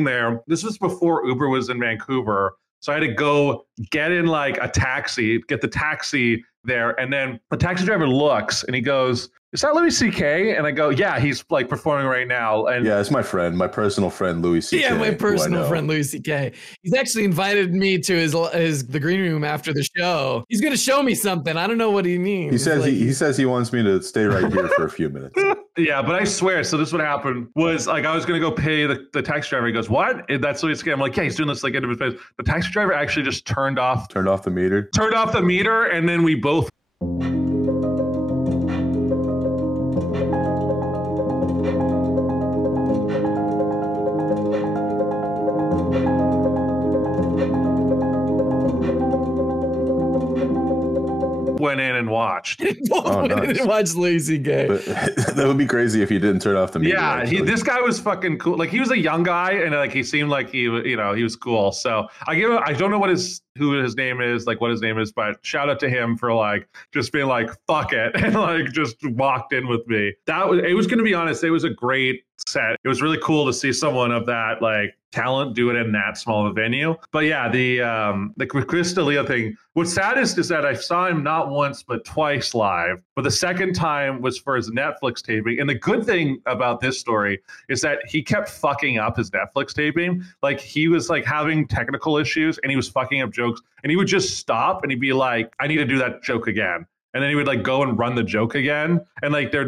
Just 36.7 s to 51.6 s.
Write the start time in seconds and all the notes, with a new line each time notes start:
37.01 F2
37.17 C3
37.33 D#4
37.51 G#4
37.67 C5
37.83 D#5
37.98 C5
38.15 D#4
38.30 C3
38.47 F2
38.62 D#4
38.77 C3
38.94 G#4
39.11 C5
39.28 D#5
39.44 C5
39.61 D#4
39.79 C3
39.96 F2 C5
40.08 C3 G#4
40.20 C5
40.29 D#4 G#5
40.46 D#5
40.58 G#4
40.69 C5
40.82 G#5
40.93 D#5
41.06 G#4
41.10 D#4
41.18 C5
41.26 C3 G#5
41.41 F2 C5
41.55 D#4 G#4
41.67 C5
41.76 C3
41.80 G#5
41.92 D#5
42.04 G#4
42.16 C5
42.29 G#5
42.41 D#5
42.53 D#4 G#4
42.64 C5
42.72 C3
42.76 G#5
42.89 G#2 C5
43.01 G#4
43.05 D#3
43.14 C5
43.22 D#4 G#5
43.37 F5
43.48 G#4
43.59 C5
43.71 G#5
43.82 F5
43.94 G#4
43.98 D#4
44.06 C5
44.14 D#3
44.19 G#5
44.30 G#2 C5
44.41 D#4 G#4
44.53 C5
44.60 D#3 G#5
44.76 F5
44.88 G#4
44.99 C5
45.11 G#5
45.23 F5
45.35 G#4
45.40 D#4
45.47 C5
45.55 D#3
45.59 G#5
45.71 F2 C5
45.83 C3 G#4
45.94 C5
46.03 D#4 G#5
46.19 D#5
46.31 G#4
46.45 C5
46.56 G#5
46.68 D#5
46.81 D#4 G#4
46.94 C5
47.03 C3 G#5
47.17 F2 C5
47.30 D#4 G#4
47.41 C5
47.50 C3
47.54 G#5
47.65 D#5
47.78 G#4
47.90 C5
48.02 G#5
48.13 D#5
48.26 D#4 G#4
48.39 C5
48.47 C3
48.51 G#5
48.64 E2 C5
48.76 G4
48.81 E3
48.88 C5
48.95 C4
49.01 G5
49.13 C5
49.25 G4
49.38 C5
49.49 G5
49.62 C5
49.75 G4
49.80 C4
49.88 C5
49.97 E3 G5
50.14 E2 C5
50.27 G4
50.32 C4
50.41 C5
50.50 E3
50.55 G5
50.69 C5
50.83 G4
50.96 C5
51.09 G5
51.22 C5
51.35 G4
51.39 C4
51.47 C5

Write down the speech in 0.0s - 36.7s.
there this was before uber was in vancouver so i had to go get in like a taxi get the taxi there and then the taxi driver looks and he goes is that louis ck and i go yeah he's like performing right now and Yeah, it's my friend, my personal friend, Louis C.K. yeah, my personal friend Louis C.K. He's actually invited me to his his the green room after the show. He's gonna show me something. I don't know what he means. He says Like, he, he says he wants me to stay right here for a few minutes. Yeah, but I swear. So this what happened was like I was gonna go pay the, the taxi driver. He goes, "What?" And that's Louis C.K. I'm like, "Yeah, he's doing this like into his face." The taxi driver actually just turned off Turned off the meter. turned off the meter, and then we both